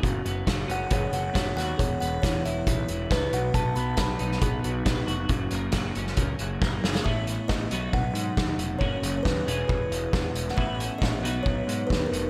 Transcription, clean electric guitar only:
\new Staff \with { instrumentName = "Clean electric guitar" } { \time 4/4 \key b \major \tempo 4 = 136 fis,8 b8 fis8 cis'8 b8 fis8 b8 fis'8 | e,8 b8 e8 e'8 b8 e8 b8 b,8 | b,8 b8 fis8 dis'8 b8 fis8 b8 fis'8 | fis8 ais8 fis8 cis'8 ais8 fis8 ais8 gis'8 |
<a, e b cis' e'>4. <b, fis b dis' fis'>2~ <b, fis b dis' fis'>8 | <fis, cis fis ais cis' fis'>4. <e, b, e gis b gis'>2~ <e, b, e gis b gis'>8 | <a, e b cis' e'>4. <b, fis b dis' fis'>2~ <b, fis b dis' fis'>8 | }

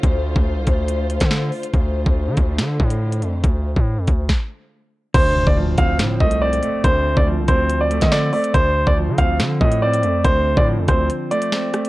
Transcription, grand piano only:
\new Staff \with { instrumentName = "Grand piano" } { \time 4/4 \key d \minor \tempo 4 = 141 r1 | r1 | r1 | c''8. d''16 r8 f''8 r8 ees''8 d''4 |
c''8. d''16 r8 c''8. d''8 ees''16 d''8 d''8 | c''8. d''16 r8 f''8 r8 ees''8 d''4 | c''8. d''16 r8 c''8 r8 d''4. | }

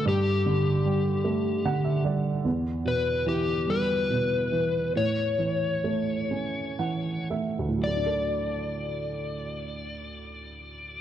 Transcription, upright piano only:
<<
  \new Staff \with { instrumentName = "Upright piano" } { \time 6/8 \key d \major \tempo 4. = 46 r2 fis''16 e''16 d''8 | r2. | r2 fis''8 e''8 | r2. | }
  \new Staff \with { instrumentName = "Upright piano" } { \clef bass \time 6/8 \key d \major g,8 d8 g8 a8 d8 g8 | e,8 b,8 e8 g8 b,8 e8 | a,8 e8 a8 cis'8 e8 a8 | <d, a, fis a d' a'>2. | }
>>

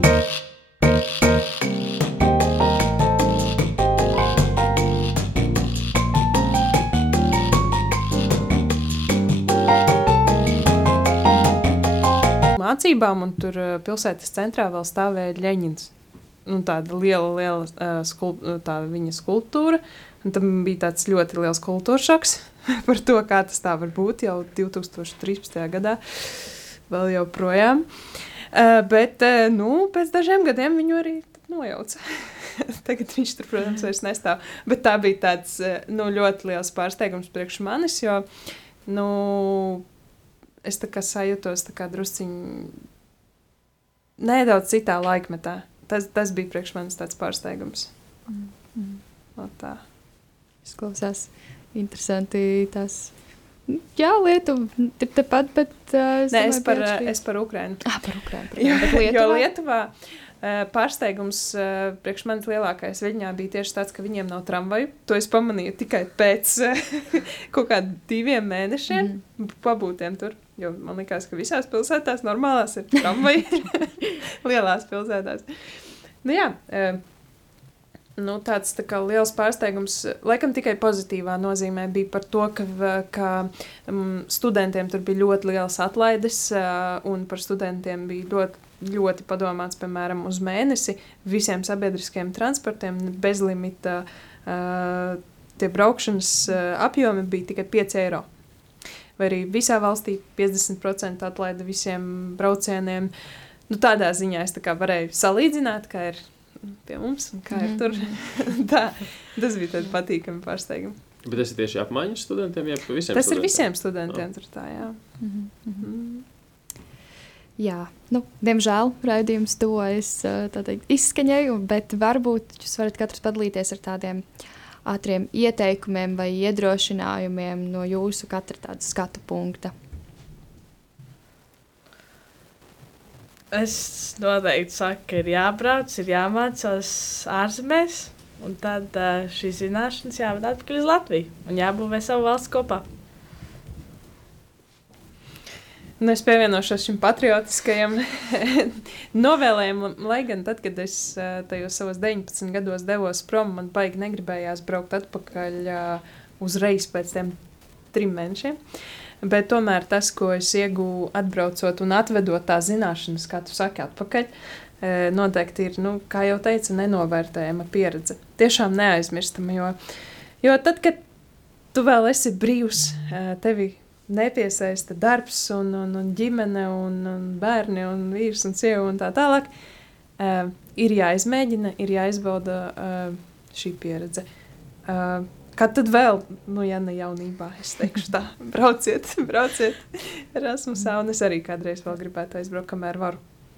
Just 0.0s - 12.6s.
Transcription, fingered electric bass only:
\new Staff \with { instrumentName = "Fingered electric bass" } { \clef bass \time 4/4 \key aes \lydian \tempo 4 = 152 ees,8 r4. ees,8 r8 ees,8 r8 | r4. ees,4. a,,4~ | a,,4. aes,,4 aes,,8 g,,4~ | g,,4. bes,,4. bes,,4~ |
bes,,4. ees,4 bes,,8 aes,,4~ | aes,,4. ees,4. g,4~ | g,4. c,4 dis,8 f,4~ | f,4. f,4. bes,,4 | }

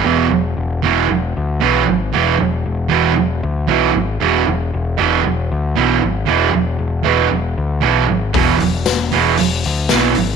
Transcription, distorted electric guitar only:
\new Staff \with { instrumentName = "Distorted electric guitar" } { \clef bass \time 4/4 \key e \mixolydian \tempo 4 = 116 <e, b, e>8 r4 <e, b, e>8 r4 <e, b, e>8 r8 | <e, b, e>8 r4 <e, b, e>8 r4 <e, b, e>8 r8 | <e, b, e>8 r4 <e, b, e>8 r4 <e, b, e>8 r8 | <e, b, e>8 r4 <e, b, e>8 r4 <e, b, e>8 r8 |
<e, b, e>8 r4 <e, b, e>8 r4 <e, b, e>8 r8 | }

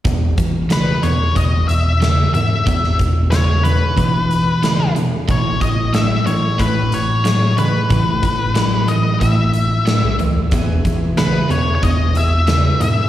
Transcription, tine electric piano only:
\new Staff \with { instrumentName = "Tine electric piano" } { \clef bass \time 4/4 \key e \major \tempo 4 = 92 e,8 e4 e,8 e,8 e,4 gis,8 | e,8 e,4. e2 | a,8 a,4 a,8 a,8 a,4 cis8 | a,8 a,4. a,4~ a,16 b,,16 cis,16 dis,16 |
e,8 e4 e,8 e,8 e,4 gis,8 | }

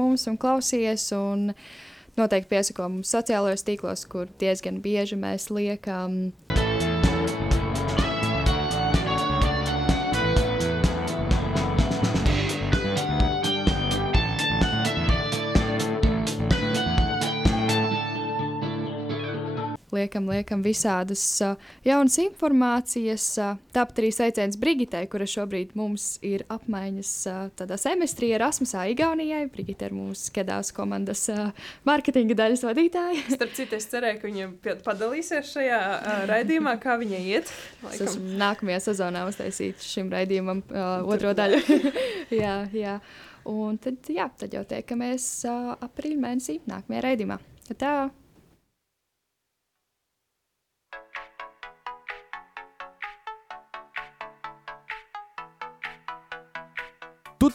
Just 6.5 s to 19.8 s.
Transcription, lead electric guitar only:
\new Staff \with { instrumentName = "Lead electric guitar" } { \time 4/4 \key a \mixolydian \tempo 4 = 127 a'4. r4. e''4 | fis''4 d''16 cis''8. d''8 fis''4 b'8~ | b'4 r2. | r4 b'8 fis''4 g''4. |
a''8 a''8 fis''8 e''8 d''4. r8 | r4 b'8 fis''4 g''4 a''8~ | a''2. r4 | }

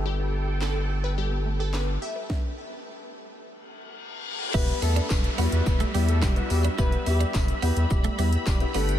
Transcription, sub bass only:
\new Staff \with { instrumentName = "Sub bass" } { \clef bass \time 4/4 \key e \minor \tempo 4 = 107 g,,2.~ g,,8 r8 | r1 | e,,8 e,8 e,,8 e,16 e,16 e,,8 e,8 e,,8 e,8 | e,,8 e,8 e,,8 e,16 e,16 e,,8 e,8 e,,8 g,,8 | }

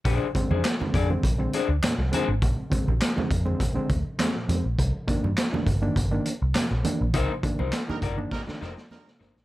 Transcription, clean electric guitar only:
\new Staff \with { instrumentName = "Clean electric guitar" } { \time 4/4 \key bes \mixolydian \tempo 4 = 102 <d' aes' c''>16 r8 <d' aes' c''>16 r8 <d' aes' d''>16 r8. <d' aes' c''>16 r8. <d' aes' c''>16 r16 | r1 | r1 | <ees' bes' c''>16 r8 <ees' bes' c''>16 r8 <ees' bes' d''>16 r8. <ees' bes' c''>16 r8. <ees' bes' c''>16 r16 | }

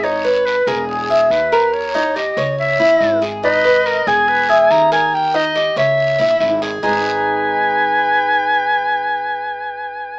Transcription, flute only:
\new Staff \with { instrumentName = "Flute" } { \time 4/4 \key cis \dorian \tempo 4 = 141 cis''4 b'8 ais'8 gis'4 b'4 | cis''4 dis''4 e''4. r8 | \key gis \minor b'4 ais'8 gis'8 b'8 gis'4. | r1 |
b'1~ | b'1 | }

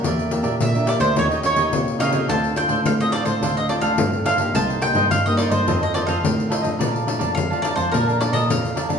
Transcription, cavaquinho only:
\new Staff \with { instrumentName = "Cavaquinho" } { \time 4/4 \key bes \major \tempo 4 = 107 <g' bes' d'' e''>8 <g' bes' d'' e''>16 <g' bes' d'' e''>16 r16 <bes' d'' e''>16 <g' bes' d'' e''>16 <bes' d'' e''>16 <ees' g' des'' ees''>16 <g' des'' ees''>16 <ees' g' des'' ees''>16 <ees' g' des'' ees''>16 r8 <ees' g' des'' ees''>16 <g' des'' ees''>16 | <d' a' c'' f''>8 <d' a' c'' f''>16 <d' a' c'' f''>16 r16 <a' c'' f''>16 <d' a' c'' f''>16 <a' c'' f''>16 <d' a' c'' f''>16 <a' c'' f''>16 <d' a' c'' f''>16 <d' a' c'' f''>16 r8 <d' a' c'' f''>16 <a' c'' f''>16 | <ees' bes' c'' ees''>8 <ees' bes' c'' ees''>16 <ees' bes' c'' ees''>16 r16 <bes' c'' ees''>16 <ees' bes' c'' ees''>16 <bes' c'' ees''>16 <f' a' c'' ees''>16 <a' c'' ees''>16 <f' a' c'' ees''>16 <f' a' c'' ees''>16 r8 <f' a' c'' ees''>16 <a' c'' ees''>16 | <bes' d'' f'' a''>8 <bes' d'' f'' a''>16 <bes' d'' f'' a''>16 r16 <d'' f'' a''>16 <bes' d'' f'' a''>16 <d'' f'' a''>16 <bes' d'' f'' a''>16 <d'' f'' a''>16 <bes' d'' f'' a''>16 <bes' d'' f'' a''>16 r8 <bes' d'' f'' a''>16 <d'' f'' a''>16 | }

